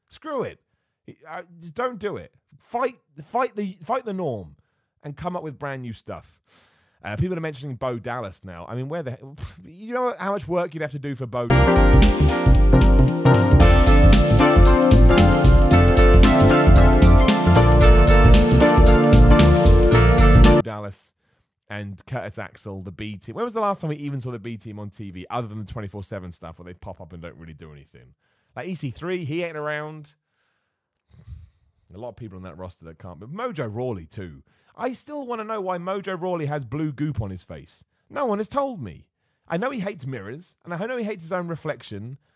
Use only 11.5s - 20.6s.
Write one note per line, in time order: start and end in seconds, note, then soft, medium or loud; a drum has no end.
11.50 11.63 C2 loud
11.50 11.67 F3 loud
11.50 11.70 A#3 medium
11.50 11.67 C4 medium
11.50 11.67 D4 medium
11.50 11.70 D4 medium
11.50 11.70 F4 medium
11.50 11.68 G4 loud
11.50 11.70 A#4 loud
11.50 12.74 A#4 loud
11.50 closed hi-hat medium
11.67 12.55 F3 medium
11.67 12.55 C4 medium
11.67 12.55 D4 medium
11.67 12.55 G4 loud
11.76 11.97 A#3 medium
11.76 11.96 D4 medium
11.76 11.97 F4 medium
11.76 11.97 A#4 medium
11.76 kick medium
11.76 closed hi-hat medium
11.93 12.00 C2 medium
11.93 kick loud
11.93 closed hi-hat medium
12.02 snare loud
12.02 closed hi-hat medium
12.20 12.27 D2 medium
12.29 12.49 A#3 medium
12.29 12.49 D4 medium
12.29 12.49 F4 medium
12.29 12.49 A#4 medium
12.29 open hi-hat medium
12.46 12.53 C2 medium
12.46 kick medium
12.46 closed hi-hat soft
12.55 kick medium
12.55 closed hi-hat medium
12.73 12.79 C3 medium
12.73 13.16 F3 medium
12.73 13.16 C4 medium
12.73 13.16 D4 medium
12.73 13.17 A#4 medium
12.81 kick loud
12.81 snare medium
12.81 closed hi-hat medium
12.99 13.05 C3 medium
12.99 closed hi-hat medium
13.08 closed hi-hat medium
13.08 high tom medium
13.25 13.32 C3 medium
13.25 13.29 E3 medium
13.25 13.59 C4 medium
13.25 13.59 D4 medium
13.25 13.61 A#4 loud
13.25 mid tom medium
13.31 13.63 F3 medium
13.31 mid tom medium
13.31 open hi-hat medium
13.51 13.58 C2 medium
13.51 closed hi-hat medium
13.51 floor tom medium
13.60 13.79 F1 loud
13.60 20.61 D3 medium
13.60 20.61 F3 medium
13.60 13.81 A3 loud
13.60 17.51 C4 medium
13.60 14.32 C4 medium
13.60 13.81 D4 medium
13.60 14.32 D4 medium
13.60 17.51 F4 medium
13.60 13.81 F4 medium
13.60 14.32 F4 medium
13.60 20.61 A4 medium
13.60 13.81 A4 loud
13.60 14.32 A4 medium
13.60 14.33 D5 loud
13.60 kick loud
13.60 closed hi-hat medium
13.60 crash loud
13.60 tambourine medium
13.78 closed hi-hat medium
13.86 14.07 A3 medium
13.86 14.07 D4 medium
13.86 14.07 F4 medium
13.86 14.07 A4 medium
13.86 kick medium
13.86 closed hi-hat medium
13.86 tambourine medium
14.04 14.10 G1 medium
14.04 kick loud
14.04 closed hi-hat medium
14.13 snare loud
14.13 closed hi-hat medium
14.13 tambourine loud
14.30 14.37 A1 medium
14.30 closed hi-hat medium
14.39 14.60 A3 medium
14.39 14.63 C4 loud
14.39 14.60 D4 medium
14.39 14.63 D4 medium
14.39 14.60 F4 medium
14.39 14.63 F4 medium
14.39 14.60 A4 medium
14.39 14.64 A4 medium
14.39 14.64 D5 loud
14.39 open hi-hat medium
14.56 14.63 F1 medium
14.56 kick loud
14.56 closed hi-hat medium
14.65 15.03 C4 medium
14.65 15.03 D4 medium
14.65 15.03 F4 medium
14.65 15.03 A4 medium
14.65 15.03 C5 medium
14.65 closed hi-hat medium
14.65 tambourine medium
14.82 closed hi-hat medium
14.91 15.11 A1 loud
14.91 kick loud
14.91 snare medium
14.91 closed hi-hat medium
14.91 tambourine medium
15.09 15.97 C4 medium
15.09 15.97 D4 medium
15.09 15.97 F4 medium
15.09 15.14 G#4 medium
15.09 15.98 F5 loud
15.09 closed hi-hat medium
15.17 15.31 F1 medium
15.17 16.01 A4 medium
15.17 snare loud
15.17 closed hi-hat medium
15.17 tambourine loud
15.35 closed hi-hat medium
15.44 15.57 C2 medium
15.44 kick medium
15.44 open hi-hat medium
15.44 tambourine medium
15.62 closed hi-hat medium
15.71 15.90 F1 loud
15.71 15.92 A3 medium
15.71 15.91 D4 medium
15.71 15.91 F4 medium
15.71 15.92 A4 loud
15.71 closed hi-hat medium
15.71 tambourine medium
15.88 closed hi-hat medium
15.97 16.18 A3 medium
15.97 16.18 D4 medium
15.97 16.18 F4 medium
15.97 16.18 A4 medium
15.97 kick medium
15.97 closed hi-hat medium
15.97 tambourine medium
16.14 16.21 F1 medium
16.14 kick loud
16.14 closed hi-hat medium
16.23 16.48 C4 medium
16.23 16.48 D4 medium
16.23 16.48 F4 medium
16.23 16.48 A4 medium
16.23 16.48 E5 loud
16.23 snare loud
16.23 closed hi-hat medium
16.23 tambourine loud
16.40 16.48 G1 loud
16.40 closed hi-hat medium
16.49 16.71 A3 medium
16.49 16.74 C4 medium
16.49 16.70 D4 medium
16.49 16.74 D4 medium
16.49 16.70 F4 medium
16.49 16.74 F4 medium
16.49 16.71 A4 medium
16.49 16.74 A4 medium
16.49 16.74 F5 loud
16.49 open hi-hat medium
16.67 16.74 F1 loud
16.67 kick loud
16.67 closed hi-hat medium
16.76 16.88 F1 loud
16.76 17.24 C4 medium
16.76 17.24 D4 medium
16.76 17.25 F4 medium
16.76 16.85 G#4 medium
16.76 17.03 E5 loud
16.76 kick medium
16.76 closed hi-hat medium
16.76 tambourine medium
16.84 17.28 A4 medium
16.93 closed hi-hat medium
17.02 17.15 F2 loud
17.02 17.19 D6 medium
17.02 kick loud
17.02 snare medium
17.02 closed hi-hat medium
17.02 tambourine medium
17.19 17.29 C6 medium
17.19 closed hi-hat medium
17.28 17.45 A5 medium
17.28 snare loud
17.28 closed hi-hat medium
17.28 tambourine loud
17.45 17.53 F2 medium
17.45 17.71 F5 medium
17.45 closed hi-hat medium
17.55 17.94 A#1 loud
17.55 20.61 A#3 medium
17.55 18.51 A#3 medium
17.55 18.51 D4 medium
17.55 20.61 F4 medium
17.55 18.51 F4 medium
17.55 18.51 A4 medium
17.55 18.51 D5 loud
17.55 open hi-hat medium
17.55 tambourine medium
17.72 closed hi-hat medium
17.81 18.02 A3 medium
17.81 18.02 A#3 loud
17.81 18.02 D4 medium
17.81 18.02 A4 loud
17.81 kick loud
17.81 closed hi-hat medium
17.81 tambourine medium
17.98 closed hi-hat medium
18.07 18.28 A3 medium
18.07 18.28 A#3 medium
18.07 18.28 D4 medium
18.07 18.28 A4 medium
18.07 kick medium
18.07 closed hi-hat medium
18.07 tambourine medium
18.25 18.32 A#1 medium
18.25 kick loud
18.25 closed hi-hat medium
18.34 18.41 C2 soft
18.34 snare loud
18.34 closed hi-hat medium
18.34 tambourine loud
18.51 18.58 C2 medium
18.51 closed hi-hat medium
18.60 18.81 A3 medium
18.60 18.81 A#3 medium
18.60 18.84 A#3 loud
18.60 18.81 D4 medium
18.60 18.85 D4 medium
18.60 18.85 F4 medium
18.60 18.81 A4 medium
18.60 18.85 A4 medium
18.60 18.85 D5 loud
18.60 open hi-hat medium
18.77 18.84 D2 loud
18.77 kick loud
18.77 closed hi-hat medium
18.86 19.24 A#3 medium
18.86 19.24 D4 medium
18.86 19.24 F4 medium
18.86 19.24 A4 medium
18.86 19.24 F5 medium
18.86 closed hi-hat medium
18.86 tambourine medium
19.04 closed hi-hat medium
19.13 19.32 A#1 loud
19.13 kick loud
19.13 snare medium
19.13 closed hi-hat medium
19.13 tambourine medium
19.30 20.18 A#3 loud
19.30 20.18 D4 medium
19.30 20.18 F4 medium
19.30 20.18 A4 medium
19.30 20.18 D5 loud
19.30 closed hi-hat medium
19.39 19.52 D2 medium
19.39 snare loud
19.39 closed hi-hat medium
19.39 tambourine loud
19.56 closed hi-hat medium
19.65 19.78 F1 medium
19.65 kick medium
19.65 open hi-hat medium
19.65 tambourine medium
19.83 closed hi-hat medium
19.91 20.11 A#1 loud
19.91 20.12 A3 medium
19.91 20.12 A#3 medium
19.91 20.12 D4 medium
19.91 20.12 A4 loud
19.91 closed hi-hat medium
19.91 tambourine medium
20.09 closed hi-hat medium
20.18 20.39 A3 medium
20.18 20.39 A#3 medium
20.18 20.39 D4 medium
20.18 20.39 A4 medium
20.18 kick medium
20.18 closed hi-hat medium
20.18 tambourine medium
20.35 20.42 A#1 medium
20.35 kick loud
20.35 closed hi-hat medium
20.44 20.61 A#3 medium
20.44 20.61 D4 medium
20.44 20.61 F4 medium
20.44 20.61 A4 medium
20.44 20.61 D5 loud
20.44 snare loud
20.44 closed hi-hat medium
20.44 tambourine loud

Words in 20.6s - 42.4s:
Dallas and Curtis Axel, the B team. When was the last time we even saw the B team on TV, other than the twenty four seven stuff where they pop up and don't really do anything? Like EC3, he ain't around. A lot of people on that roster that can't. But Mojo Rawley too. I still want to know why Mojo Rawley has blue goop on his face. No one has told me. I know he hates mirrors, and I know he hates his own reflection,